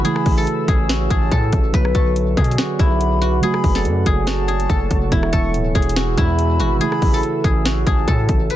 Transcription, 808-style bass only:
0.26 A1
0.68 A1
1.10 A1
1.32 A2
1.53 A1
1.74 B1
1.95 B1
2.37 B2
2.79 B1
3.64 F#1
3.85 F#2
4.06 F#1
4.70 F#1
4.91 F#1
5.12 E1
5.33 E1
5.54 D1
5.75 E1
6.18 E2
6.60 G#1
7.02 A1
7.44 A1
7.87 A1
8.08 A2
8.29 A1

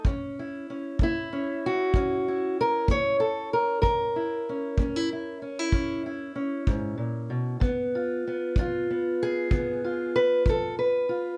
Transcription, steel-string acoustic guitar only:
0.06 F#2 C#4
0.39 E4
0.70 C#4
1.02 A#3 E4
1.33 C#4
1.66 F#4
1.95 F#2 C#4
2.28 E4
2.61 A#4
2.89 A#3 C#5
3.20 A4
3.53 A#4
3.82 F#2 A#4
4.16 E4
4.49 C#4
4.79 A#3 C#4
4.96 E4
5.13 E4
5.42 C#4
5.59 E4
5.73 F#2 C#4
6.06 E4
6.36 C#4
6.67 G#2
6.98 A#2
7.30 B2
7.60 C#3 B3
7.95 F4
8.27 B3
8.58 F3 F4
8.90 B3
9.23 G#4
9.51 C#3 B3
9.84 F4
10.16 B4
10.46 F3 A4
10.79 B4
11.09 F4

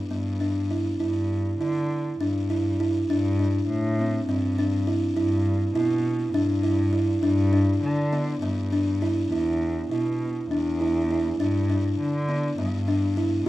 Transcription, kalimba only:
0.11 B3
0.40 D4
0.71 E4
1.00 E4
1.61 E4
2.21 D4
2.50 E4
2.80 E4
3.10 D4
3.39 D4
3.99 C4
4.29 C4
4.59 D4
4.87 E4
5.16 E4
5.75 E4
6.34 D4
6.63 E4
6.93 E4
7.23 D4
7.53 D4
8.13 B3
8.42 B3
8.73 D4
9.02 E4
9.32 E4
9.91 E4
10.51 D4
10.81 E4
11.11 E4
11.40 D4
11.70 D4
12.29 B3
12.58 B3
12.88 D4
13.17 E4

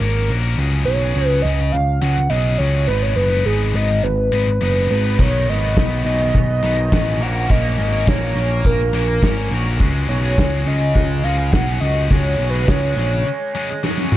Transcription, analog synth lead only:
Already playing: A#4
0.85 C#5
1.28 B4
1.42 D#5
1.72 F5
2.01 F#5
2.30 D#5
2.58 C#5
2.87 B4
3.02 C#5
3.16 B4
3.46 G#4
3.75 D#5
4.03 B4
4.91 B4
5.21 C#5
5.49 D#5
6.06 D#5
7.22 F#5
7.51 D#5
8.08 C#5
8.66 A#4
10.09 C#5
10.67 D#5
11.24 F5
11.51 F#5
11.80 D#5
12.11 C#5
12.50 B4
12.69 C#5

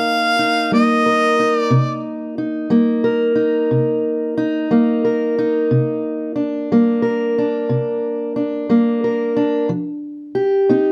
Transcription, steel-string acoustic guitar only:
Already playing: C3 A#3 D#4 A#4
0.39 D#4
0.72 G3 A#3
1.06 A#4
1.40 D#4
1.70 C3
2.38 D#4
2.70 G3 A#3
3.04 A#4
3.35 D#4
3.71 C3
4.38 D#4
4.71 G3 A#3
5.05 A#4
5.38 D#4
5.71 C3
6.36 D4
6.72 G3 A#3
7.02 A#4
7.38 D4
7.69 C3
8.36 D4
8.69 G3 A#3
9.04 A#4
9.37 D4
9.69 F3
10.35 G4
10.69 C4 D#4

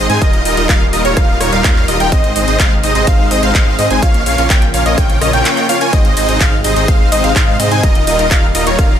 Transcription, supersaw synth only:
0.10 G#3 C4 D#4 C5 G#5
0.22 G3 D#4 F4 A#4 D#5
0.46 G3 D#4 F4 A#4 D#5
0.57 G3 D#4 F4 A#4 D#5
0.69 G3 D#4 F4 A#4 F5
0.93 G3 D#4 F4 A#4 D#5
1.05 G3 D#4 F4 A#4 C#5
1.17 G3 D#4 F4 A#4 F5
1.41 G3 D#4 F4 A#4 C#5
1.53 G3 D#4 F4 A#4 F5
1.65 G3 D#4 F4 A#4 F5
1.88 G3 D#4 F4 A#4 D#5
2.00 G3 D#4 F4 A#4 G5
2.12 G#3 C4 D#4 C5 D#5
2.36 G#3 C4 D#4 C5 D#5
2.48 G#3 C4 D#4 C5 D#5
2.60 G#3 C4 D#4 C5 F5
2.83 G#3 C4 D#4 C5 D#5
2.95 G#3 C4 D#4 C5 D#5
3.07 G#3 C4 D#4 C5 F5
3.31 G#3 C4 D#4 C5 D#5
3.43 G#3 C4 D#4 C5 F5
3.55 G#3 C4 D#4 C5 F5
3.79 G#3 C4 D#4 C5 D#5
3.91 G#3 C4 D#4 C5 G#5
4.02 A#3 C#4 F4 C#5 F5
4.26 A#3 C#4 F4 C#5 F5
4.38 A#3 C#4 F4 C#5 F5
4.50 A#3 C#4 F4 C#5 G5
4.74 A#3 C#4 F4 C#5 F5
4.86 A#3 C#4 F4 C#5 D#5
4.98 A#3 C#4 F4 C#5 G5
5.22 A#3 C#4 F4 C#5 D#5
5.34 A#3 C#4 F4 C#5 G5
5.45 A#3 C#4 F4 C#5 G5
5.69 A#3 C#4 F4 C#5 F5
5.81 A#3 C#4 F4 C#5 G#5
5.93 G#3 C4 D#4 C5 D#5
6.17 G#3 C4 D#4 C5 D#5
6.29 G#3 C4 D#4 C5 D#5
6.41 G#3 C4 D#4 C5 F5
6.65 G#3 C4 D#4 C5 D#5
6.76 G#3 C4 D#4 C5 D#5
6.88 G#3 C4 D#4 C5 F5
7.12 G#3 C4 D#4 C5 D#5
7.24 G#3 C4 D#4 C5 F5
7.36 G#3 C4 D#4 C5 F5
7.60 G#3 C4 D#4 C5 D#5
7.72 G#3 C4 D#4 C5 G#5
7.83 G3 D#4 F4 A#4 D#5
8.07 G3 D#4 F4 A#4 D#5
8.19 G3 D#4 F4 A#4 D#5
8.31 G3 D#4 F4 A#4 F5
8.55 G3 D#4 F4 A#4 D#5
8.67 G3 D#4 F4 A#4 C#5
8.79 G3 D#4 F4 A#4 F5

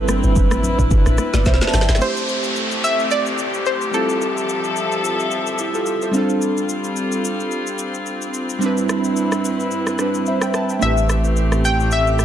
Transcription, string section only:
Already playing: C4 E4 B4
2.01 A3 C4 G4
3.94 F3 A4 E5
6.14 G3 C4 F4
8.62 G2 E4 B4
10.82 A3 C4 G4

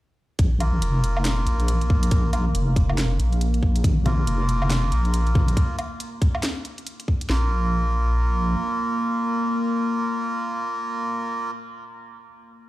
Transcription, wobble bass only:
0.39 A#1
0.82 F1
1.47 A#1
2.11 A#1
2.55 F1
3.19 A#1
3.84 A#1
4.27 F1
4.92 A#1
7.30 A#1

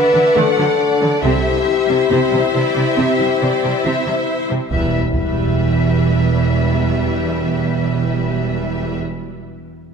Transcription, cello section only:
0.14 D3
0.36 D3
0.58 D3
1.02 D3
1.23 C3
1.89 C3
2.11 C3
2.33 C3
2.55 C3
2.76 C3
2.98 C3
3.19 C3
3.42 C3
3.64 C3
3.84 C3
4.06 C3
4.51 C3
4.72 E2
5.15 E2

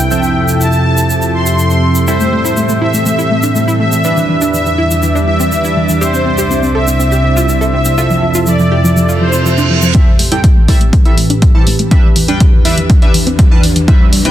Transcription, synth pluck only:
2.08 E4
2.20 A3
2.32 A3
2.45 E4
2.57 A3
2.69 A3
2.81 E4
2.94 A3
3.06 A3
3.19 E4
3.31 A3
3.43 D4
3.55 A3
3.68 E4
3.80 A3
3.92 A3
4.04 D4
4.17 E3
4.29 E3
4.41 D4
4.54 E3
4.66 E3
4.78 E4
4.91 E3
5.03 E3
5.15 D4
5.27 E3
5.40 C4
5.52 E3
5.64 E4
5.77 E3
5.89 E3
6.01 G4
6.14 C4
6.26 C4
6.38 G4
6.50 C4
6.63 C4
6.75 A4
6.87 C4
7.00 C4
7.12 G4
7.24 C4
7.37 F4
7.49 C4
7.61 A4
7.73 C4
7.86 C4
7.98 F4
8.10 F3
8.22 F3
8.35 F4
8.47 F3
8.59 F3
8.72 G4
8.84 F3
8.96 F3
9.09 F4
9.21 F3
9.33 E4
9.45 F3
9.58 D4
9.70 F3
9.82 F3
9.95 E4
10.07 A3
10.19 A3
10.32 E4
10.44 A3
10.56 A3
10.68 E4
10.81 A3
10.93 A3
11.05 E4
11.18 A3
11.30 D4
11.55 E4
11.67 A3
11.79 A3
11.91 D4
12.04 E3
12.16 E3
12.28 D4
12.40 E3
12.53 E3
12.65 E4
12.77 E3
12.90 E3
13.02 D4
13.14 E3
13.27 C4
13.39 E3
13.51 E4
13.63 E3
13.76 E3
13.88 E4
14.00 G3
14.13 G3
14.25 E4

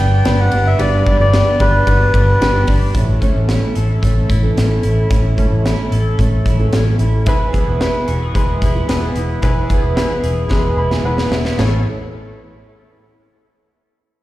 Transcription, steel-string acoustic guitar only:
Already playing: G3 B3 D4 G4
0.25 G3 B3 D4 G4
0.52 G3 B3 D4 G4
0.80 G2 D3 G3 B3 D4 G4
1.20 G3 B3 D4 G4
1.60 G3 B3 D4 G4
2.00 G3 B3 D4 G4
2.40 G3 B3 D4 G4
2.68 G3 B3 D4 G4
2.95 A3 C#4 E4 A4
3.22 A2 E3 A3 C#4 E4 A4
3.62 A3 C#4 E4 A4
4.02 A3 C#4 E4 A4
4.43 A2 E3 A3 C#4 E4 A4
4.69 A2 E3 A3 C#4 E4 A4
5.10 A3 C#4 E4 A4
5.37 A2 E3 A3 C#4 E4 A4
5.77 A3 C#4 E4 A4
6.18 A3 C#4 E4 A4
6.59 A2 E3 A3 C#4 E4 A4
6.86 A2 E3 A3 C#4 E4 A4
7.26 E3 B3 E4 G#4
7.53 E3 B3 E4 G#4
7.93 B3 E4 G#4
8.34 E3 B3 E4 G#4
8.75 E3 B3 E4 G#4
9.02 E3 B3 E4 G#4
9.42 E3 B3 E4 G#4
9.69 E3 B3 E4 G#4
10.09 B3 E4 G#4
10.50 E3 B3 E4 G#4
10.91 E3 B3 E4 G#4
11.18 E3 B3 E4 G#4
11.58 A2 E3 A3 C#4 E4 A4

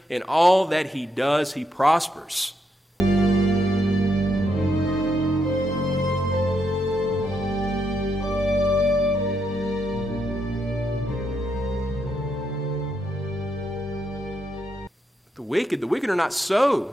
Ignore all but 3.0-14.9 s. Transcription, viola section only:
Already playing: A#3 G4
4.51 A3 A4
5.45 A3 A4
6.36 A3 A4
7.26 A#3 G4
8.23 A#3 G4
9.16 A#3 G4
10.10 A#3 G4
11.08 G#3 G#4
12.06 F#3 A4
13.05 G3 A#4

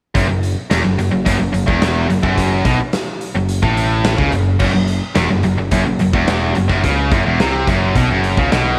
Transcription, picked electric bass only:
0.15 F#1
0.29 F#1
0.71 E1
0.85 F#1
0.99 F#1
1.12 F#1
1.26 F#1
1.40 F#1
1.54 F#1
1.68 E1
2.10 F#1
2.23 F#1
2.65 B1
3.35 F#1
3.63 A1
4.18 C#2
4.33 F#1
4.61 F#1
4.74 F#1
5.16 E1
5.31 F#1
5.45 F#1
5.59 F#1
5.71 F#1
5.87 F#1
6.01 F#1
6.13 E1
6.57 F#1
6.69 F#1
6.84 C#2
7.12 F#1
7.26 E1
7.41 C2
7.67 F#1
7.95 B1
8.11 F#1
8.38 C#2
8.52 B1

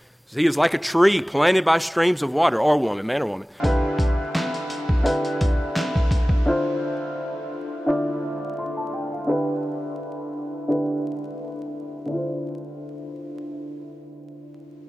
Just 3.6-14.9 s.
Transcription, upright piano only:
Already playing: F5
3.62 D3 D4 E4 G4 B4
5.03 D3 D4 E4 G4 B4
6.46 D3 D4 E4 F4 C5
7.86 D3 D4 E4 F4 D5
8.59 C6
8.77 A5
8.94 G5
9.12 F5
9.27 D3 D4 E4 G4 B4
10.68 D3 D4 E4 G4 B4
12.06 D3 D4
12.11 E4 F4
12.15 C5

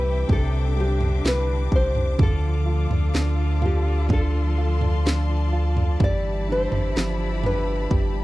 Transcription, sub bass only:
Already playing: C2
0.29 C2
1.24 C2
1.72 C2
2.19 D2
2.90 D2
3.14 D2
6.00 G1
6.72 G1
6.96 G1
7.91 G1

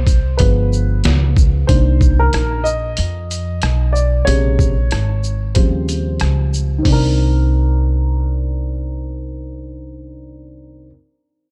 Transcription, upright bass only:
Already playing: C2
0.40 G1
1.05 C#2
1.69 C2
2.34 A#1
2.98 F2
3.63 B1
4.27 A#1
4.92 G#1
5.56 D#2
6.21 C#2
6.85 C2

